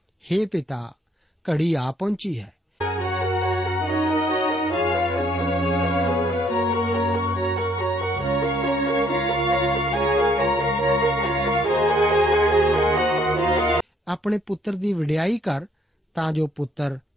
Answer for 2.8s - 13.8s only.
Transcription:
Already playing: F#2 G#4 G#5
2.80 A#4 F#5 A#5
3.00 F#4 C#5 F#5 A#5
3.23 A#4 F#5 A#5
3.44 F#4 C#5 F#5 A#5
3.65 A#4 F#5 A#5
3.87 D#4 F#4 C#5 D#5 F#5 A#5
4.08 A#4 F#5 A#5
4.29 F#4 C#5 F#5 A#5
4.50 A#4 F#5 A#5
4.71 F2 F4 G#4 C#5 F5 G#5
4.93 B4 C#5 F5
5.16 C#4 G#4 C#5 F5 G#5
5.39 B4 C#5 F5
5.62 G#4 C#5 F5 G#5
5.84 B4 C#5 F5
6.06 B3 G#4 B4 C#5 F5 G#5
6.28 B4 C#5 F5
6.50 F#2 A#3 F#4 A#4 C#5 A#5
6.71 A#4 F#5 C#6
6.94 F#4 C#5 A#5
7.14 A#4 F#5 C#6
7.36 F#4 C#5 A#5
7.57 A#4 F#5 C#6
7.79 F#4 C#5 A#5
8.00 A#4 F#5 C#6
8.22 C#2 C#4 F4 C#5 A#5
8.43 A#4 F5 C#6
8.64 F4 C#5 A#5
8.87 A#4 F5 C#6
9.08 F4 C#5 F5 A#5
9.30 A#4 F5 C#6
9.52 F4 C#5 A#5
9.74 A#4 F5 C#6
9.94 F4 G#4 C#5 G#5 A#5
10.17 A#4 F5 C#6
10.37 F4 A#4 C#5 A#5
10.60 A#4 F5 C#6
10.81 F4 C#5 A#5
11.01 A#4 F5 C#6
11.23 F4 C#5 F5 A#5
11.45 A#4 F5 C#6
11.67 D#2 F#4 G#4 C5 D#5 G#5 A#5
11.90 A#4 D#5 F#5 C6
12.11 F#4 C5 D#5 A#5
12.32 A#4 D#5 F#5 C6
12.54 F#4 C5 D#5 A#5
12.74 A#4 D#5 F#5 C6
12.95 F#4 C5 D#5 F#5 A#5
13.17 A#4 D#5 F#5 C6
13.37 F4 F#4 C5 D#5 F5 A#5
13.58 A#4 D#5 F#5 C6

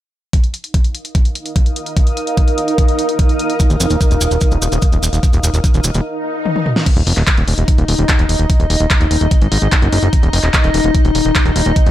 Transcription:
0.33 D#4, kick, closed hi-hat
0.44 closed hi-hat
0.54 F5, closed hi-hat
0.60 A#4
0.64 closed hi-hat
0.71 D#6, kick, closed hi-hat
0.84 closed hi-hat
0.95 closed hi-hat
1.05 closed hi-hat
1.15 kick, closed hi-hat
1.25 closed hi-hat
1.35 closed hi-hat
1.46 closed hi-hat
1.56 kick, closed hi-hat
1.66 closed hi-hat
1.76 closed hi-hat
1.86 closed hi-hat
1.97 kick, closed hi-hat
2.07 closed hi-hat
2.17 closed hi-hat
2.27 closed hi-hat
2.37 kick, closed hi-hat
2.48 closed hi-hat
2.58 closed hi-hat
2.68 closed hi-hat
2.78 kick, closed hi-hat
2.88 closed hi-hat
2.99 closed hi-hat
3.09 closed hi-hat
3.19 kick, closed hi-hat
3.29 closed hi-hat
3.39 closed hi-hat
3.50 closed hi-hat
3.60 kick, closed hi-hat, maracas
3.70 D#1, closed hi-hat, maracas
3.80 F1, closed hi-hat, maracas
3.90 D#1, closed hi-hat, maracas
4.01 kick, closed hi-hat, maracas
4.11 D#1, closed hi-hat, maracas
4.21 D#1, closed hi-hat, maracas
4.31 D#1, closed hi-hat, maracas
4.41 kick, closed hi-hat, maracas
4.51 D#1, closed hi-hat, maracas
4.62 D#1, closed hi-hat, maracas
4.72 D#1, closed hi-hat, maracas
4.82 kick, closed hi-hat, maracas
4.92 D#1, closed hi-hat, maracas
5.03 D#1, closed hi-hat, maracas
5.13 D#1, closed hi-hat, maracas
5.23 kick, closed hi-hat, maracas
5.33 D#1, closed hi-hat, maracas
5.43 D#1, closed hi-hat, maracas
5.54 D#1, closed hi-hat, maracas
5.64 kick, closed hi-hat, maracas
5.74 D#1, closed hi-hat, maracas
5.84 D#1, closed hi-hat, maracas
5.94 D#1, closed hi-hat, maracas
6.05 swell
6.46 high tom
6.56 high tom
6.66 mid tom
6.76 snare
6.86 D#4 D#5, kick, closed hi-hat, crash
6.97 D#1, closed hi-hat
7.07 F1, open hi-hat
7.17 D#1, clap, closed hi-hat
7.27 kick, clap, closed hi-hat
7.37 D#1, closed hi-hat
7.48 D#1, open hi-hat
7.58 D#1, closed hi-hat
7.68 kick, closed hi-hat
7.78 D#1, closed hi-hat
7.88 D#1, open hi-hat
7.99 D#1, closed hi-hat
8.09 kick, clap, closed hi-hat
8.19 D#1, closed hi-hat
8.29 D#1, open hi-hat
8.39 D#1, closed hi-hat
8.50 kick, closed hi-hat
8.60 D#1, closed hi-hat
8.70 D#1, open hi-hat
8.80 D#1, closed hi-hat
8.90 kick, clap, closed hi-hat
9.01 D#1, closed hi-hat
9.11 D#1, open hi-hat
9.21 D#1, closed hi-hat
9.31 kick, closed hi-hat
9.41 G#1, closed hi-hat
9.52 G#1, open hi-hat
9.62 G#1, closed hi-hat
9.72 kick, clap, closed hi-hat
9.82 F#1, closed hi-hat
9.92 F#1, open hi-hat
10.03 F#1, closed hi-hat
10.13 kick, closed hi-hat
10.23 D#1, closed hi-hat
10.33 F1, open hi-hat
10.44 D#1, clap, closed hi-hat
10.54 kick, clap, closed hi-hat
10.64 D#1, closed hi-hat
10.74 D#1, open hi-hat
10.84 D#1, closed hi-hat
10.95 kick, closed hi-hat
11.05 D#1, closed hi-hat
11.15 D#1, open hi-hat
11.25 D#1, closed hi-hat
11.35 kick, clap, closed hi-hat
11.46 D#1, closed hi-hat
11.56 D#1, open hi-hat
11.66 D#1, closed hi-hat
11.76 kick, closed hi-hat
11.86 D#1, closed hi-hat

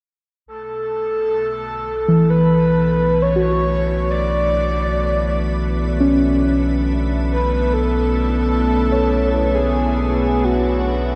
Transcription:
0.46 B1 B2 B3 A4
0.94 A3
1.18 D3
2.08 E3
2.30 B4
2.53 E4
3.22 C#5
3.36 F#4 B4
4.11 D5
6.00 C#4
7.31 B4
7.73 A4
8.92 C#5
9.55 G#4
10.25 D4
10.45 F#4

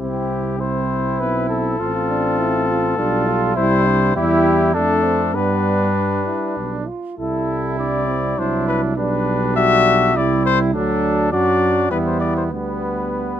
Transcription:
0.00 C2 C4 E4 G4
0.59 C4 E4 C5
1.20 B1 E4 B4
1.50 A4
1.80 A1 C4 F4
2.10 D4
2.39 E4
2.69 F4
2.97 B1 G3 D4 F4
3.27 F4
3.56 C2 G3 E4 C5
3.86 D4
4.15 E2 G3 E4 G4
4.74 F2 A3 D4 A4
5.04 C4
5.33 G2 G3 B3 D4 B4
5.95 D4
6.26 E4
6.56 B1 D4
6.87 F4
7.18 C2 G3 E4 A4
7.79 D4 D5
8.08 C4
8.38 C2 F#3 D4 E4 C5
8.68 B4
8.96 B1 G3 D4 B4
9.56 F#4 E5
10.16 C2 G3 E4 D5
10.46 C5
10.74 D2 F#3 D4 A4
11.32 F#2 F#3 D4 F#4 D5
11.91 E2 G3 B3 E4 B4
12.06 C5
12.20 D5
12.37 C5
12.52 D2 G3 B3 B4

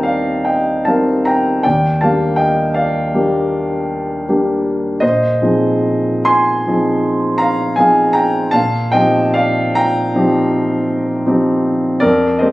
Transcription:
Already playing: D#2 G3 C4 D#4 A#4 C5 D5 D#5 F5 G5 A5 A#5
0.03 D5 F5
0.45 D#5 G5
0.85 G3 C4 D#4 A#4 F5 A5
1.25 G5 A#5
1.63 D#2 D5 G5
2.01 G3 A#3 D4 G4 F5 A5
2.36 D#5 G5
2.74 D5 F5
3.14 G3 A#3 D4 G4
4.29 G3 A#3 D4 G4
5.00 A#2 C5 D#5
5.42 F3 C4 D#4 G#4
6.25 G#5 C6
6.67 F3 C4 D#4 G#4
7.38 F5 A#5
7.76 F3 C4 D#4 F5 G#5
7.80 G#4
8.13 G5 A#5
8.51 A#2 F5 A5
8.92 F3 C4 D#4 G4 D#5 G5
9.34 D5 F5
9.75 G5 A#5
10.15 F3 C4 D#4 G4
11.26 F3 C4 D#4 G4
12.00 F2 A#4 D5
12.39 G#3 A#3 C4 G4 C5 D#5

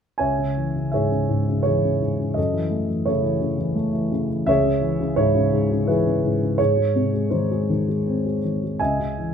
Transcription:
0.18 C#2 C#5 E5 G#5
0.38 C#3
0.57 E3
0.75 C#3
0.92 G#2 G#4 C#5 E5
1.11 C#3
1.29 G#2
1.48 C#3
1.63 E3 E4 G#4 C#5
1.84 C#3
2.01 G#2
2.19 C#3
2.34 F#2 A4 D#5
2.54 E3
2.71 A3
2.88 E3
3.06 C#3 E4 A4 C#5
3.23 E3
3.41 C#3
3.58 E3
3.75 A3
3.93 E3
4.12 C#3
4.30 E3
4.46 C#2 G#4 C#5 E5
4.63 C#3
4.81 E3
5.00 C#3
5.16 G#2 E4 G#4 C#5
5.35 C#3
5.53 G#2
5.71 C#3
5.87 E3 E4 G#4 B4
6.06 C#3
6.24 G#2
6.43 C#3
6.58 G#2 G#4 C#5
6.77 G#3
6.96 C3
7.13 G#3
7.30 D#3 D#4 G#4 C5
7.52 G#3
7.70 D#3
7.89 G#3
8.07 C4
8.26 G#3
8.45 D#3
8.64 G#3
8.79 C#2 D#5 E5 G#5
9.00 C#3
9.18 E3

